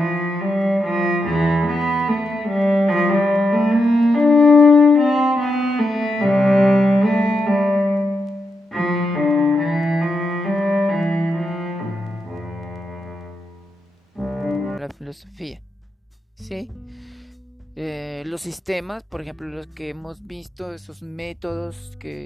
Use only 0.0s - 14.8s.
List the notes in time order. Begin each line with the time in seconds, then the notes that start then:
0.00 F3
0.41 G3
0.84 F3
1.25 E2 E3
1.66 B3
2.09 A3
2.48 G3
2.89 F3
3.10 G3
3.53 A3
3.73 A#3
4.15 D4
4.98 C4
5.39 B3
5.79 A3
6.21 C3 G3
7.04 A3
7.46 G3
8.73 F3
9.16 D3
9.58 E3
10.01 F3
10.45 G3
10.89 E3
11.36 F3
11.82 A2
12.29 F2
14.17 C2
14.40 D3
14.62 C3